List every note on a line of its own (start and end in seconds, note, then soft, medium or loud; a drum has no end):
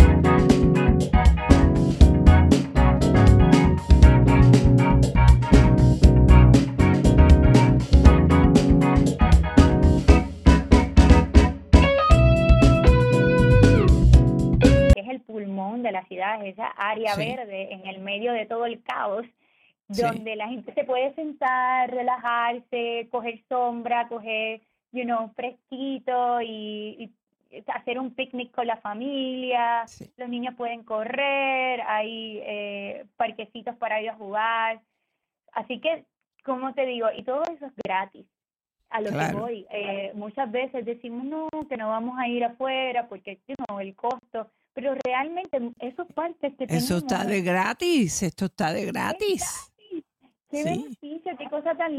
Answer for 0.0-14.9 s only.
0.00 0.33 E2 medium
0.00 0.18 C#3 medium
0.00 0.12 F#3 medium
0.00 0.18 F#3 medium
0.00 0.11 B3 medium
0.00 0.18 B3 medium
0.00 0.11 D#4 medium
0.00 0.19 D#4 medium
0.00 0.11 G#4 medium
0.12 muted clean electric guitar stroke soft
0.24 1.01 C#3 medium
0.24 1.01 F#3 medium
0.24 0.37 F#3 medium
0.24 1.02 B3 medium
0.24 0.37 B3 medium
0.24 0.37 D#4 medium
0.24 1.02 F#4 medium
0.24 0.37 G#4 loud
0.24 closed hi-hat medium
0.38 0.48 E3 medium
0.38 muted clean electric guitar stroke soft
0.38 snare soft
0.49 muted upright bass stroke soft
0.49 muted clean electric guitar stroke soft
0.49 snare loud
0.49 closed hi-hat medium
0.63 0.73 E3 medium
0.63 muted clean electric guitar stroke soft
0.75 0.88 F#3 medium
0.75 0.87 B3 medium
0.75 0.86 D#4 medium
0.75 0.86 G#4 medium
0.75 closed hi-hat medium
0.87 0.98 E2 medium
0.87 muted clean electric guitar stroke soft
1.00 closed hi-hat medium
1.13 1.35 E2 medium
1.13 1.24 F#3 medium
1.13 1.24 B3 medium
1.13 1.24 D#4 medium
1.13 1.24 G#4 medium
1.25 muted clean electric guitar stroke soft
1.25 kick medium
1.25 closed hi-hat medium
1.37 1.49 B3 soft
1.37 1.49 D#4 soft
1.37 1.49 G#4 medium
1.49 1.61 E2 medium
1.49 1.89 C#3 medium
1.49 1.63 F#3 medium
1.49 1.89 F#3 medium
1.49 1.62 B3 medium
1.49 1.90 B3 medium
1.49 1.62 D#4 medium
1.49 1.90 E4 medium
1.49 1.62 G#4 medium
1.49 snare loud
1.49 closed hi-hat medium
1.62 1.73 E2 medium
1.62 muted clean electric guitar stroke soft
1.75 1.86 E2 medium
1.75 muted clean electric guitar stroke soft
1.75 open hi-hat medium
1.89 muted upright bass stroke soft
1.89 snare soft
2.00 2.23 E2 medium
2.00 2.59 C#3 medium
2.00 2.59 F#3 medium
2.00 2.59 B3 medium
2.00 2.59 D#4 medium
2.00 kick loud
2.00 closed hi-hat medium
2.14 muted clean electric guitar stroke soft
2.26 2.48 E2 loud
2.26 2.39 F#3 medium
2.26 2.39 B3 medium
2.26 2.38 D#4 loud
2.26 2.38 G#4 medium
2.26 closed hi-hat medium
2.39 muted clean electric guitar stroke soft
2.51 muted clean electric guitar stroke soft
2.51 snare loud
2.51 closed hi-hat medium
2.64 muted clean electric guitar stroke soft
2.75 2.87 B1 medium
2.75 2.95 C#3 medium
2.75 2.89 F#3 medium
2.75 2.96 F#3 medium
2.75 2.89 B3 medium
2.75 2.96 B3 medium
2.75 2.96 C#4 medium
2.75 2.89 D#4 medium
2.75 2.89 G#4 medium
2.75 2.99 D#5 medium
2.75 closed hi-hat medium
2.90 muted clean electric guitar stroke soft
3.00 3.12 D#2 medium
3.00 3.11 C#3 medium
3.00 3.11 F#3 medium
3.00 3.11 B3 medium
3.00 3.12 D#4 medium
3.00 3.25 E5 medium
3.00 closed hi-hat medium
3.14 3.36 G#2 medium
3.14 3.72 C#3 medium
3.14 3.72 F#3 medium
3.14 3.26 F#3 medium
3.14 3.72 B3 medium
3.14 3.27 B3 medium
3.14 3.27 D#4 medium
3.14 3.72 F#4 medium
3.14 3.27 G#4 medium
3.14 snare soft
3.26 3.50 F#5 medium
3.26 muted clean electric guitar stroke soft
3.26 kick medium
3.26 closed hi-hat soft
3.39 3.62 E3 medium
3.39 3.51 B3 soft
3.39 3.52 D#4 medium
3.39 3.52 G#4 medium
3.52 3.65 F#3 medium
3.52 3.65 B3 medium
3.52 3.65 D#4 medium
3.52 3.65 G#4 medium
3.52 3.64 G#5 medium
3.52 snare medium
3.52 closed hi-hat medium
3.64 3.75 E2 medium
3.64 3.99 A#5 medium
3.64 muted clean electric guitar stroke soft
3.77 muted clean electric guitar stroke soft
3.77 open hi-hat medium
3.89 3.99 C#3 medium
3.89 3.99 F#3 medium
3.89 3.99 B3 medium
3.89 4.00 D#4 medium
3.89 muted upright bass stroke soft
3.89 kick medium
4.02 4.36 B1 medium
4.02 4.22 C#3 medium
4.02 4.22 F#3 medium
4.02 4.16 F#3 medium
4.02 4.22 B3 medium
4.02 4.16 C#4 medium
4.02 4.16 D#4 medium
4.02 4.22 D#4 medium
4.02 4.15 A#4 medium
4.02 kick loud
4.02 closed hi-hat medium
4.16 muted clean electric guitar stroke soft
4.25 5.04 C#3 medium
4.25 5.04 F#3 medium
4.25 4.40 F#3 medium
4.25 5.05 B3 medium
4.25 5.05 C#4 medium
4.25 4.41 C#4 medium
4.25 4.41 D#4 medium
4.25 4.40 A#4 medium
4.25 closed hi-hat medium
4.39 4.50 B2 medium
4.39 muted clean electric guitar stroke soft
4.39 snare soft
4.52 muted upright bass stroke soft
4.52 muted clean electric guitar stroke soft
4.52 snare loud
4.52 closed hi-hat medium
4.64 4.76 B2 medium
4.64 muted clean electric guitar stroke soft
4.78 4.91 F#3 medium
4.78 4.91 C#4 medium
4.78 4.91 D#4 medium
4.78 4.91 A#4 medium
4.78 closed hi-hat medium
4.90 5.01 B1 medium
4.90 muted clean electric guitar stroke soft
5.03 closed hi-hat medium
5.15 5.37 B1 medium
5.15 5.28 F#3 medium
5.15 5.27 C#4 medium
5.15 5.28 D#4 medium
5.15 5.28 A#4 medium
5.28 muted clean electric guitar stroke soft
5.28 kick medium
5.28 closed hi-hat medium
5.41 5.53 C#4 soft
5.41 5.54 D#4 soft
5.41 5.54 A#4 medium
5.41 snare soft
5.51 5.64 B1 loud
5.51 5.91 C#3 medium
5.51 5.92 F#3 medium
5.51 5.67 F#3 medium
5.51 5.92 B3 medium
5.51 5.66 C#4 medium
5.51 5.93 D#4 loud
5.51 5.66 D#4 medium
5.51 5.66 A#4 medium
5.51 snare medium
5.51 closed hi-hat medium
5.65 5.76 B1 medium
5.65 muted clean electric guitar stroke soft
5.77 5.89 B1 medium
5.77 muted clean electric guitar stroke soft
5.77 open hi-hat medium
5.91 muted upright bass stroke soft
6.02 6.26 B1 medium
6.02 6.61 C#3 medium
6.02 6.61 F#3 medium
6.02 6.62 B3 medium
6.02 6.62 D#4 medium
6.02 kick medium
6.02 closed hi-hat medium
6.16 muted clean electric guitar stroke soft
6.28 6.51 B1 loud
6.28 6.42 F#3 medium
6.28 6.42 C#4 medium
6.28 6.42 D#4 loud
6.28 6.41 A#4 loud
6.28 closed hi-hat medium
6.42 muted clean electric guitar stroke soft
6.54 muted clean electric guitar stroke soft
6.54 snare loud
6.54 closed hi-hat medium
6.68 muted clean electric guitar stroke soft
6.78 6.90 F#2 medium
6.78 6.98 C#3 medium
6.78 6.99 F#3 medium
6.78 6.92 F#3 medium
6.78 6.99 B3 medium
6.78 6.92 C#4 medium
6.78 6.99 D#4 medium
6.78 6.92 D#4 medium
6.78 6.92 A#4 medium
6.78 snare soft
6.78 closed hi-hat medium
6.93 muted clean electric guitar stroke soft
6.93 snare soft
7.03 7.16 A#1 medium
7.03 7.14 C#3 medium
7.03 7.14 F#3 medium
7.03 7.15 B3 medium
7.03 7.15 D#4 medium
7.03 closed hi-hat medium
7.17 7.40 D#2 medium
7.17 7.75 C#3 medium
7.17 7.76 F#3 medium
7.17 7.27 F#3 medium
7.17 7.76 B3 medium
7.17 7.27 C#4 medium
7.17 7.28 D#4 medium
7.17 7.76 D#4 medium
7.17 7.28 A#4 medium
7.29 muted clean electric guitar stroke soft
7.29 kick medium
7.29 closed hi-hat soft
7.43 7.66 B2 medium
7.43 7.54 C#4 soft
7.43 7.54 D#4 soft
7.43 7.55 A#4 medium
7.54 7.68 F#3 medium
7.54 7.67 C#4 medium
7.54 7.67 D#4 medium
7.54 7.66 A#4 medium
7.54 snare medium
7.54 closed hi-hat medium
7.68 7.79 B1 medium
7.68 muted clean electric guitar stroke soft
7.80 muted clean electric guitar stroke soft
7.80 snare soft
7.80 open hi-hat medium
7.92 8.02 C#3 medium
7.92 8.02 F#3 medium
7.92 8.03 B3 medium
7.92 8.03 C#4 medium
7.92 muted upright bass stroke soft
7.92 kick medium
8.03 8.39 E2 loud
8.03 8.24 C#3 medium
8.03 8.24 F#3 medium
8.03 8.18 F#3 medium
8.03 8.25 B3 medium
8.03 8.18 B3 medium
8.03 8.25 D#4 medium
8.03 8.18 D#4 medium
8.03 8.17 G#4 medium
8.03 kick loud
8.03 closed hi-hat medium
8.18 muted clean electric guitar stroke soft
8.29 9.08 C#3 medium
8.29 8.43 F#3 medium
8.29 9.08 F#3 medium
8.29 9.08 B3 medium
8.29 8.42 B3 medium
8.29 9.09 C#4 medium
8.29 8.43 D#4 medium
8.29 8.42 G#4 loud
8.29 closed hi-hat medium
8.43 8.54 E3 medium
8.43 muted clean electric guitar stroke soft
8.55 muted clean electric guitar stroke soft
8.55 muted upright bass stroke soft
8.55 snare loud
8.55 closed hi-hat medium
8.69 8.80 E3 medium
8.69 muted clean electric guitar stroke soft
8.81 8.94 F#3 medium
8.81 8.94 B3 medium
8.81 8.94 D#4 medium
8.81 8.94 G#4 medium
8.81 closed hi-hat medium
8.95 9.06 E2 medium
8.95 muted clean electric guitar stroke soft
8.95 snare soft
9.06 closed hi-hat medium
9.19 9.43 E2 medium
9.19 9.30 F#3 medium
9.19 9.30 B3 medium
9.19 9.30 D#4 medium
9.19 9.30 G#4 medium
9.31 muted clean electric guitar stroke soft
9.31 kick medium
9.31 closed hi-hat medium
9.43 9.56 B3 soft
9.43 9.56 D#4 medium
9.43 9.57 G#4 medium
9.57 9.69 E2 medium
9.57 9.96 C#3 medium
9.57 9.70 F#3 medium
9.57 9.96 F#3 medium
9.57 9.69 B3 medium
9.57 9.97 B3 medium
9.57 9.69 D#4 medium
9.57 9.97 D#4 loud
9.57 9.68 G#4 medium
9.57 snare loud
9.57 closed hi-hat medium
9.70 9.82 E2 medium
9.70 muted clean electric guitar stroke soft
9.82 9.94 E2 medium
9.82 muted clean electric guitar stroke soft
9.82 open hi-hat medium
9.96 muted upright bass stroke soft
9.96 snare soft
10.08 10.18 E2 medium
10.08 10.17 E3 medium
10.08 10.17 G#3 medium
10.08 10.16 B3 medium
10.08 10.17 B3 medium
10.08 10.16 D#4 medium
10.08 10.16 E4 medium
10.08 kick medium
10.08 snare medium
10.46 10.56 E2 medium
10.46 10.54 E3 medium
10.46 10.54 G#3 medium
10.46 10.54 B3 medium
10.46 10.54 D#4 medium
10.46 10.54 E4 medium
10.46 kick medium
10.46 snare medium
10.71 10.81 E2 medium
10.71 10.79 E3 medium
10.71 10.79 G#3 medium
10.71 10.79 B3 medium
10.71 10.79 D#4 medium
10.71 10.80 E4 medium
10.71 kick medium
10.71 snare medium
10.97 11.06 E2 medium
10.97 11.05 E3 medium
10.97 11.05 G#3 medium
10.97 11.05 B3 medium
10.97 11.05 D#4 medium
10.97 11.05 E4 medium
10.97 kick medium
10.97 snare medium
11.09 11.19 E2 medium
11.09 11.18 E3 medium
11.09 11.18 G#3 medium
11.09 11.17 B3 loud
11.09 11.18 B3 loud
11.09 11.17 D#4 loud
11.09 11.18 E4 medium
11.09 kick medium
11.09 snare medium
11.34 11.44 E2 medium
11.34 11.43 E3 medium
11.34 11.43 G#3 medium
11.34 11.43 B3 medium
11.34 11.43 D#4 medium
11.34 11.43 E4 medium
11.34 kick medium
11.34 snare medium
11.73 11.82 E2 medium
11.73 11.81 E3 medium
11.73 11.81 G#3 medium
11.73 11.81 B3 medium
11.73 11.81 D#4 medium
11.73 11.81 E4 medium
11.73 kick medium
11.73 snare medium
11.84 11.98 C#5 medium
11.98 12.10 D#5 medium
12.10 12.33 B1 medium
12.10 12.49 C#3 medium
12.10 12.49 F#3 medium
12.10 12.50 B3 medium
12.10 12.50 E4 medium
12.10 12.86 E5 medium
12.10 kick medium
12.10 closed hi-hat medium
12.36 muted upright bass stroke soft
12.36 closed hi-hat soft
12.49 12.60 B1 medium
12.49 kick medium
12.60 12.73 B1 medium
12.60 13.00 C#3 medium
12.60 13.00 F#3 medium
12.60 13.00 B3 medium
12.60 13.01 E4 medium
12.60 snare loud
12.60 closed hi-hat medium
12.75 muted upright bass stroke soft
12.75 closed hi-hat soft
12.85 13.20 B2 medium
12.85 13.83 B4 medium
12.85 kick medium
12.85 closed hi-hat medium
13.00 closed hi-hat soft
13.11 13.50 C#3 medium
13.11 13.51 F#3 medium
13.11 13.51 B3 medium
13.11 13.52 E4 medium
13.11 closed hi-hat medium
13.26 muted upright bass stroke soft
13.38 13.50 B2 medium
13.38 closed hi-hat soft
13.51 13.73 G#1 medium
13.51 closed hi-hat soft
13.61 14.01 C#3 medium
13.61 14.01 F#3 medium
13.61 14.02 B3 medium
13.61 14.02 E4 medium
13.61 snare medium
13.61 closed hi-hat medium
13.76 13.98 B1 medium
13.76 closed hi-hat soft
13.88 kick medium
13.88 open hi-hat medium
14.02 14.24 B1 medium
14.13 14.52 C#3 medium
14.13 14.52 F#3 medium
14.13 14.53 B3 medium
14.13 14.53 E4 medium
14.13 kick loud
14.13 closed hi-hat medium
14.27 closed hi-hat soft
14.39 muted upright bass stroke soft
14.39 closed hi-hat soft
14.53 14.63 B1 medium
14.62 14.76 B1 medium
14.62 14.93 C#3 medium
14.62 14.93 F#3 medium
14.62 14.93 B3 medium
14.62 14.93 C#4 medium
14.62 14.93 C#5 medium
14.62 snare medium
14.62 closed hi-hat medium
14.78 muted upright bass stroke soft
14.78 closed hi-hat soft
14.90 14.93 B2 medium
14.90 kick medium
14.90 closed hi-hat medium